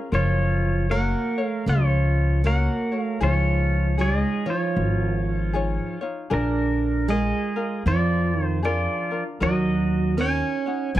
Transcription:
Already playing: C#4 F4 A#4
0.12 F#1 F3 F4 A#4 C#5
0.89 A#3 F#4 A#4 C#5 F#5
1.38 A3 C#5
1.46 F5
1.66 C#2 F3 F4 C#5
2.44 A#3 F#4 A#4 C#5 F#5
2.92 A3 F#4 C#5
3.01 F5
3.20 C#2 F3 D#4 F4 G#4 C#5
3.98 G3 D#4 F4 G#4 C#5 D5
4.02 G#4
4.16 G#3
4.20 D#5
4.46 F3 D#4 F4 C#5
4.50 F4 C#5
4.76 G#1
5.53 D#4 F4 G#4 C#5
6.01 D#4 F4 C#5
6.30 A#1 D3 D4 F4 G#4 A#4
6.35 D4
7.08 G#3 F4 G#4 A#4 D#5
7.56 F4 A#4
7.86 F2 F3 F4 D5
8.40 D#3
8.45 C5
8.63 F3 D4 F4 G#4 A#4 D5
9.11 D4 F4 A#4
9.40 D#2 F#3 D#4 F#4 A#4 C#5 D#5
10.17 C#4 D#4 F#4 A#4 C#5 G#5
10.21 C#5
10.66 D#4 F#4 C#5
10.95 A#1 A#3

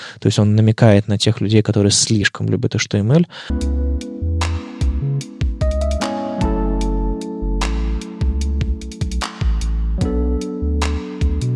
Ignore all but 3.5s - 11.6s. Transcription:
Already playing: G#3 B3 C#4 E4 B4
3.61 C#2, closed hi-hat
4.01 closed hi-hat
4.21 E2
4.41 clap, closed hi-hat
4.81 C#2, kick, closed hi-hat
5.01 C#3
5.21 closed hi-hat
5.41 kick
5.61 C#2 D#5, kick, closed hi-hat
5.71 closed hi-hat
5.81 E5, closed hi-hat
5.91 closed hi-hat
6.00 G#3 B3 C#4 E4 C#5 G#5, clap, closed hi-hat
6.38 F#1 F#3 A3 C#4 A5, kick, closed hi-hat
6.43 E4 A4
6.81 closed hi-hat
7.21 closed hi-hat
7.41 F#1
7.61 A1, clap, closed hi-hat
8.01 closed hi-hat
8.21 C#2, kick
8.41 closed hi-hat
8.61 kick
8.81 B1, closed hi-hat
8.92 closed hi-hat
9.01 B1, kick, closed hi-hat
9.12 closed hi-hat
9.21 clap, closed hi-hat
9.41 A1, kick
9.61 A1, closed hi-hat
9.98 B1 F#3 B3, kick, closed hi-hat
10.03 D4 A4
10.41 closed hi-hat
10.62 D2
10.82 clap, closed hi-hat
11.21 D2, kick, closed hi-hat
11.41 B2, closed hi-hat

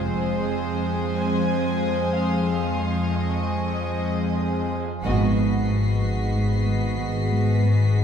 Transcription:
Already playing: F1 F2 G#3 C4 G#4 C5 G#5 C6 D#6
1.18 G#5
2.13 F5
2.47 F5
3.00 C#6
3.13 D#5
5.03 G#1 G#2 B3 F#4 G#4 B4 D#5 F#5 B6 C7
5.36 G#3
5.68 G#2
6.01 G#2
6.33 G#2
6.67 G#3
6.98 G#2
7.30 G#3
7.63 G#2
7.95 G#3

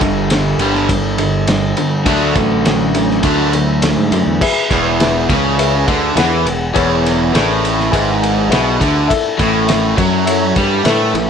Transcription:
Already playing: G2 D3 G3
0.00 G1 G2 D3, kick, ride
0.30 G2 D3, snare, ride
0.58 G1 G2 D3 G3, ride
0.75 snare
0.89 G2 D3, kick, ride
1.18 G2 D3, ride
1.47 G2 D3, snare, ride
1.77 G2 D3, ride
2.06 D2 D3 F#3 A3 D4, kick, ride
2.36 A1 D3 F#3 A3, kick, ride
2.65 D3 F#3 A3, snare, ride
2.95 D3 F#3 A3, ride
3.10 snare
3.23 D2 D3 F#3 A3 D4, kick, ride
3.53 D3 F#3 A3, ride
3.82 D3 F#3 A3, snare, ride
3.97 G#2
4.11 F#2 D3 F#3 A3, ride
4.27 E2
4.41 G#4 B4 E5, kick, crash
4.71 E1 E2, kick, snare, ride
5.00 G#4 B4 E5, snare, ride
5.29 C#2 C#3, kick, ride
5.57 G#4 B4 E5, ride
5.87 D2 D3, kick, ride
6.16 E2 E3 G#4 B4 F#5, snare, ride
6.45 E1 E2, ride
6.74 E1 E2 G#4 B4 C#5, kick, ride
7.06 snare, ride
7.32 A1 A2 G#4 B4 D5, snare, ride
7.63 B5, ride
7.80 snare
7.91 G#1 G#2 G#4 B4 E5 G#5, kick, ride
8.22 G#5, ride
8.49 B1 B2 G#4 B4 E5 F#5, snare, ride
8.80 D2 D3 E5, kick, ride
9.08 E4 A4 E5, kick, ride
9.38 A1 A2, kick, snare, ride
9.66 E4 A4 E5, snare, ride
9.97 F#2 F#3, kick, ride
10.25 E4 A4 C#5, ride
10.56 G2 G3, kick, ride
10.83 A2 A3 E4 A4 B4, snare, ride
11.14 A1 A2, ride

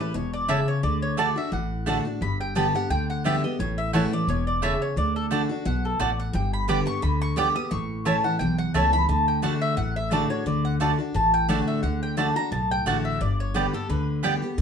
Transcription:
Already playing: A2
0.00 C#4 E4 B4
0.14 E1 B2 C#5
0.34 D5
0.48 C#3 A3 E4 C#5 E5 A5
0.68 C#5
0.83 D2 D3 D5
1.02 C#5
1.17 D3 A3 D4 F#4 D5 A5
1.36 D4 F#4 E5
1.52 A1 A2 F#5
1.86 D3 A3 D4 F#4 D5 A5
2.05 D4 F#4
2.21 G1 G2 B5
2.41 G5
2.55 D3 G3 B3 G4 D5 G5 A5
2.75 B3 G4 F#5
2.90 D2 D3 G5
3.10 F#5
3.24 D3 G3 B3 G4 D5 E5 G5
3.44 B3 G4 D#5
3.59 A1 A2 C#5
3.78 E5
3.93 E3 A3 C#4 E4 C#5 F#5 A5
4.12 C#4 E4 D5
4.27 E1 B2 C#5
4.47 D5
4.62 C#3 A3 E4 C#5 E5 A5
4.82 C#5
4.96 D2 D3 D5
5.16 A4
5.31 D3 A3 D4 F#4 D5 A5
5.49 D4 F#4
5.65 B1 B2 F#5
5.85 A4
5.99 A1 A2 A3 F#4 D5 A5
6.20 F#5
6.33 G1 G2 G5
6.53 B5
6.68 D3 G3 B3 G4 D5 G5 D6
6.86 B3 G4 C#6
7.02 D2 D3 B5
7.22 C#6
7.36 D3 G3 B3 G4 D5 G5 D6
7.56 B3 G4 D#6
7.71 A1 A2 C#6
8.05 E3 A3 C#4 E4 C#5 A5
8.24 C#4 E4 F#5
8.39 B1 E2 G5
8.58 F#5
8.74 C#2 E3 A3 C#4 E4 C#5 A5
8.93 C#4 E4 B5
9.08 D2 D3 A5
9.28 G5
9.42 D3 A3 D4 F#4 D5 F#5 A5
9.62 E5
9.77 A1 A2 F#5
9.96 E5
10.11 D3 A3 D4 F#4 D5 A5
10.30 D4 F#4 C#5
10.46 D2 D3 D5
10.65 F#5
10.80 D3 A3 D4 F#4 D5 A5
10.98 D4 F#4
11.14 A1 A2 A5
11.34 G5
11.48 D3 A3 D4 F#4 D5 F#5 A5
11.68 E5
11.83 D2 D3 F#5
12.03 G5
12.17 D3 A3 D4 F#4 D5 A5
12.36 D4 F#4 A#5
12.51 B1 A2 A5
12.71 G5
12.86 A1 D3 A3 D4 F#4 D5 F#5 A5
13.05 E5
13.21 G1 G2 D5
13.40 C#5
13.54 D3 G3 B3 G4 B4 D5 G5
13.73 B3 G4 A4
13.89 D2 D3 B4
14.23 D3 G3 B3 G4 D5 G5
14.42 B3 G4
14.58 D2 D3

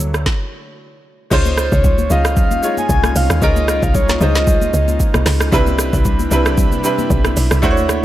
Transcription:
Already playing: D2 D3 F#3 A3 C#4 D4 E4 F#4 A4 C#5
0.00 low conga, shaker
0.14 cross-stick, shaker
0.26 kick, snare
1.30 C#2 G#3 C#4 D#4 F4 C5, kick, crash, shaker
1.46 high conga, shaker
1.58 cross-stick, shaker
1.72 C#2 C#5, kick, shaker
1.84 kick, low conga, shaker
1.98 high conga, shaker
2.09 C#2 G#3 C#4 D#4 F4 D#5 F5, low conga, shaker
2.25 cross-stick, shaker
2.37 F5, kick, low conga, shaker
2.51 high conga, shaker
2.62 G#3 C#4 D#4 F4 C#5, shaker
2.77 G#5, high conga, shaker
2.89 C2, kick, shaker
3.04 cross-stick, high conga, shaker
3.16 C2 F5, open hi-hat, shaker
3.30 D#2, cross-stick, shaker
3.41 C#2 G#3 C#4 D#4 F4 A#4 D#5, kick, shaker
3.56 high conga, shaker
3.68 D#5, cross-stick, shaker
3.83 C2 F5, kick, shaker
3.95 C#5, kick, low conga, shaker
4.09 snare, high conga, shaker
4.20 C#2 G#3 C#4 D#4 F4 C5 D#5, low conga, shaker
4.35 snare, shaker
4.47 kick, low conga, shaker
4.62 high conga, shaker
4.73 C#2, shaker
4.88 high conga, shaker
5.00 kick, shaker
5.14 C2, cross-stick, high conga, shaker
5.26 C#2, cross-stick, snare, open hi-hat, shaker
5.40 cross-stick, shaker
5.51 C2 C3 G3 C4 D4 E4 B4, kick, shaker
5.67 high conga, shaker
5.79 cross-stick, shaker
5.93 C2, kick, shaker
6.05 kick, low conga, shaker
6.19 high conga, shaker
6.30 C2 G3 C4 D4 E4 B4, low conga, shaker
6.46 cross-stick, shaker
6.58 kick, low conga, shaker
6.72 high conga, shaker
6.83 G3 C4 D4 E4 B4, shaker
6.99 high conga, shaker
7.10 B1, kick, shaker
7.25 cross-stick, high conga, shaker
7.37 B1, open hi-hat, shaker
7.51 C2, cross-stick, shaker
7.62 D2 A3 D4 E4 F#4 C5 C#5, kick, shaker
7.71 C#5
7.77 high conga, shaker
7.89 cross-stick, high conga, shaker

